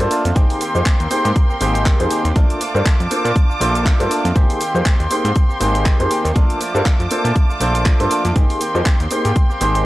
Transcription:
Already playing: A3 D5 A5
0.00 A#3 D4 F4 A4 C5, closed hi-hat, shaker
0.10 A3 D4 F4, open hi-hat, shaker
0.25 F2, closed hi-hat, shaker
0.35 G#1 D#3 A#3 C4 D#4 G4 G#4 A#4 C5 G5 C6, kick, closed hi-hat, shaker
0.50 open hi-hat, shaker
0.60 D#3 A#3 C4 G4, open hi-hat, shaker
0.75 F2 A#3 C4 D#4 G4 G#4 C5, shaker
0.86 D#3 A#3 G4, kick, clap, closed hi-hat, shaker
1.00 D#2 A#3 C4 G4, closed hi-hat, shaker
1.10 A#3 D#4 G4 G#4 C5, open hi-hat, shaker
1.25 G#2 A#3 C4 G4, closed hi-hat, shaker
1.36 kick, closed hi-hat, shaker
1.50 A#3 C4 G4, shaker
1.60 G#1 D#3 G#3 A#3 C4 D#4 G4 C5, open hi-hat, shaker
1.75 A#3 C4 G4, closed hi-hat, shaker
1.86 D#3 A#3 C4 G4, kick, clap, closed hi-hat, shaker
2.00 F2 A#3 C4 D#4 G4 G#4 C5, closed hi-hat, shaker
2.11 D#3 A#3 C4 G4, open hi-hat, shaker
2.25 D#2, closed hi-hat, shaker
2.36 A#1 A3 A#3 D4 F4 A4 C5 A5 D6, kick, closed hi-hat, shaker
2.50 closed hi-hat, shaker
2.60 A3 D4 F4, open hi-hat, shaker
2.74 G2 A#3 D4 F4 A4 C5, shaker
2.85 A3 D4, kick, clap, closed hi-hat, shaker
2.99 F2 D4 F4, closed hi-hat, shaker
3.10 A#3 D4 F4 A4 C5, open hi-hat, shaker
3.24 A#2 D4 F4, closed hi-hat, shaker
3.36 kick, closed hi-hat, shaker
3.50 D4 F4, shaker
3.60 A#1 A3 D4 F4 A4 C5, open hi-hat, shaker
3.74 D4 F4, closed hi-hat, shaker
3.85 A3 F4, kick, clap, closed hi-hat, shaker
4.00 G2 A#3 D4 F4 A4 C5, closed hi-hat, shaker
4.10 A3 D4 F4, open hi-hat, shaker
4.25 F2, closed hi-hat, shaker
4.35 G#1 D#3 A#3 C4 D#4 G4 G#4 C5 G5 C6, kick, closed hi-hat, shaker
4.50 open hi-hat, shaker
4.60 D#3 A#3 C4 G4, open hi-hat, shaker
4.74 F2 A#3 C4 D#4 G4 G#4 C5, shaker
4.85 D#3 G4, kick, clap, closed hi-hat, shaker
4.99 D#2 A#3 C4 G4, closed hi-hat, shaker
5.10 A#3 D#4 G4 G#4 C5, open hi-hat, shaker
5.24 G#2 A#3 C4 G4, closed hi-hat, shaker
5.36 kick, closed hi-hat, shaker
5.49 A#3 C4 G4, shaker
5.60 G#1 D#3 G#3 A#3 C4 D#4 G4 C5, open hi-hat, shaker
5.74 A#3 C4 G4, closed hi-hat, shaker
5.85 D#3 A#3 C4 G4, kick, clap, closed hi-hat, shaker
5.99 F2 A#3 C4 D#4 G4 G#4 C5, closed hi-hat, shaker
6.10 D#3 A#3 C4 G4, open hi-hat, shaker
6.25 D#2, closed hi-hat, shaker
6.35 A#1 F3 A3 A#3 D4 F4 A4 C5 A5 D6, kick, closed hi-hat, shaker
6.50 closed hi-hat, shaker
6.60 F3 A3 D4 F4, open hi-hat, shaker
6.74 G2 A3 A#3 D4 F4 A4 C5, shaker
6.85 F3 A3 D4 F4, kick, clap, closed hi-hat, shaker
6.99 F2 A3 D4 F4, closed hi-hat, shaker
7.11 A#3 D4 F4 A4 C5, open hi-hat, shaker
7.24 A#2 A3 D4 F4, closed hi-hat, shaker
7.36 kick, closed hi-hat, shaker
7.50 A3 D4 F4, shaker
7.60 A#1 F3 A3 D4 F4 A4 C5, open hi-hat, shaker
7.75 A3 D4 F4, closed hi-hat, shaker
7.86 F3 A3 D4 F4, kick, clap, closed hi-hat, shaker
8.00 G2 A#3 D4 F4 A4 C5, closed hi-hat, shaker
8.10 F3 A3 D4 F4, open hi-hat, shaker
8.25 F2, closed hi-hat, shaker
8.36 G#1 D#3 A#3 C4 D#4 G4 G#4 C5 G5 C6, kick, closed hi-hat, shaker
8.50 open hi-hat, shaker
8.60 D#3 A#3 C4 G4, open hi-hat, shaker
8.75 F2 A#3 C4 D#4 G4 G#4 C5, shaker
8.86 D#3 A#3 C4 G4, kick, clap, closed hi-hat, shaker
9.00 D#2 A#3 C4 G4, closed hi-hat, shaker
9.11 A#3 D#4 G4 G#4 C5, open hi-hat, shaker
9.25 G#2 A#3 C4 G4, closed hi-hat, shaker
9.36 kick, closed hi-hat, shaker
9.50 A#3 C4 G4, shaker
9.60 G#1 D#3 G#3 A#3 C4 D#4 G4 C5, open hi-hat, shaker
9.74 A#3 C4 G4, closed hi-hat, shaker

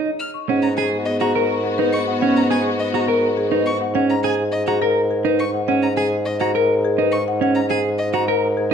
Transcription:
0.06 D#5
0.19 F6
0.34 C#6
0.48 G#2 B3 C#4 F#4 F#5
0.62 A#5
0.77 G#4 G#5
1.05 D#5
1.20 F#4 G#4 A#5
1.35 A#4
1.64 G#4
1.78 D#4 B4
1.93 C#6
2.08 F#5
2.21 C#4 F#5
2.36 A#5
2.50 G#4 G#5
2.80 D#5
2.94 F#4 G#4 A#5
3.08 A#4
3.37 G#4
3.51 D#4 B4
3.66 C#6
3.81 F#5
3.95 C#4 F#5
4.10 A#5
4.23 G#4 G#5
4.52 D#5
4.67 F#4 G#4 A#5
4.82 A#4
5.11 G#4
5.25 D#4 B4
5.39 C#6
5.54 F#5
5.68 C#4 F#5
5.82 A#5
5.97 G#4 G#5
6.25 D#5
6.40 F#4 G#4 A#5
6.55 A#4
6.84 G#4
6.98 D#4 B4
7.12 C#6
7.28 F#5
7.41 C#4 F#5
7.55 A#5
7.69 G#4 G#5
7.98 D#5
8.13 F#4 G#4 A#5
8.28 A#4
8.57 G#4

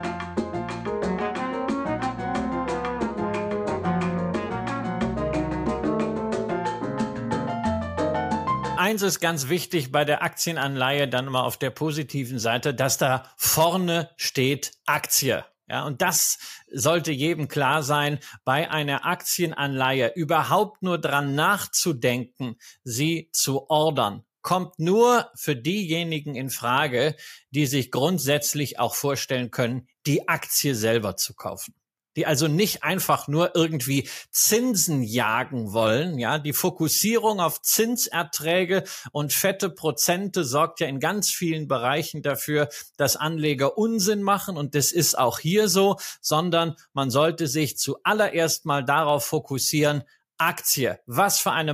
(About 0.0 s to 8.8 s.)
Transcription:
Already playing: F2
0.03 F3 F4 F5, high bongo, high conga, high timbale, maracas
0.20 high bongo, high conga, high timbale, maracas
0.36 G#3 G#4 C5, high bongo, high conga, low timbale, maracas
0.53 A#1 F3 F4 F5, high bongo, high conga, maracas
0.69 high bongo, high conga, high timbale, maracas
0.85 D2 G#3 G#4 A#4, high bongo, high conga, high timbale, maracas
1.02 D#2 F#3, high bongo, low bongo, high conga, low timbale, maracas
1.18 F#3 G#3 F#4 F#5, high conga, high timbale, maracas
1.35 F#3 C4 F#4 F#5, high bongo, high conga, high timbale, maracas
1.52 A#3 A#4 C#5, high bongo, high conga, maracas
1.67 C#4, high bongo, high conga, high timbale, low timbale, maracas
1.85 A#1 F#3 D#4 F#4 F#5, high bongo, high conga, maracas
2.00 C4, high bongo, high conga, high timbale, maracas
2.17 F#3 C4 F#4 F#5, high bongo, high conga, maracas
2.35 C#2, high bongo, low bongo, high conga, high timbale, low timbale, maracas
2.51 F3 F4 F5, maracas
2.65 F3 B3 F4 F5, high bongo, high conga, high timbale, maracas
2.85 high bongo, high conga, high timbale, maracas
2.99 G#3 A#3 G#4 B4, high bongo, high conga, low timbale, maracas
3.15 G#1 F3 G#3 F4 F5, high bongo, high conga, maracas
3.34 high bongo, high conga, high timbale, maracas
3.51 G#1 G#3 G#4 B4, high bongo, high conga, high timbale, maracas
3.65 F#1 D#3, high bongo, low bongo, high conga, low timbale, maracas
3.82 F3 F#3 F#4 F#5, high conga, high timbale, maracas
4.00 F#3 F#4 F#5, high bongo, high conga, high timbale, maracas
4.17 A#3 A#4 C#5, high bongo, high conga, maracas
4.32 G#3, high bongo, high conga, high timbale, low timbale, maracas
4.49 A#1 F#3 A#3 F#4 F#5, high bongo, high conga, maracas
4.65 C#4, high bongo, high conga, high timbale, maracas
4.82 F3 F#3 F#4 F#5, high bongo, high conga, maracas
4.99 C2 F#3, high bongo, low bongo, high conga, high timbale, low timbale, maracas
5.16 D#3 G#3 D#4 D#5, high conga, maracas
5.33 D#3 F#3 D#4 D#5, high bongo, high conga, high timbale, maracas
5.49 F#3, high bongo, high conga, high timbale, maracas
5.66 F#3 G#3 F#4 A#4, high bongo, high conga, maracas
5.82 F2 D#3 A3 D#4 D#5, high bongo, high conga, low timbale, maracas
5.99 high bongo, low timbale, maracas
6.16 C2 A3 A4 C5, high bongo, high conga, low timbale, maracas
6.32 A#1, high bongo, low bongo, high conga, low timbale, maracas
6.49 F3 F4 F5, high conga, low timbale, maracas
6.65 cowbell, high conga, low agogo, maracas
6.81 C#3 G#3 C4, high conga, maracas
6.98 cowbell, high conga, low agogo, maracas
7.15 A#2, cowbell, high conga, maracas
7.31 C#3 G#3 C4, cowbell, high conga, low conga, low agogo, maracas
7.47 F5, high conga, low agogo, maracas
7.64 F2 E5, cowbell, high conga, low agogo, maracas
7.81 D5, high conga, maracas
7.97 D#3 A3 C4 D#5, cowbell, high conga, low agogo, maracas
8.14 F#5, high conga, low agogo, maracas
8.31 A5, cowbell, high conga, maracas
8.47 C2 C6, high conga, maracas
8.63 A5, cowbell, high conga, low agogo, maracas

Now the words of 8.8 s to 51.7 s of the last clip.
eins ist ganz wichtig bei der Aktienanleihe dann mal auf der positiven Seite, dass da vorne steht Aktie. Ja, und das sollte jedem klar sein, bei einer Aktienanleihe überhaupt nur dran nachzudenken, sie zu ordern, kommt nur für diejenigen in Frage, die sich grundsätzlich auch vorstellen können, die Aktie selber zu kaufen die also nicht einfach nur irgendwie Zinsen jagen wollen. Ja, die Fokussierung auf Zinserträge und fette Prozente sorgt ja in ganz vielen Bereichen dafür, dass Anleger Unsinn machen und das ist auch hier so, sondern man sollte sich zuallererst mal darauf fokussieren, Aktie. Was für eine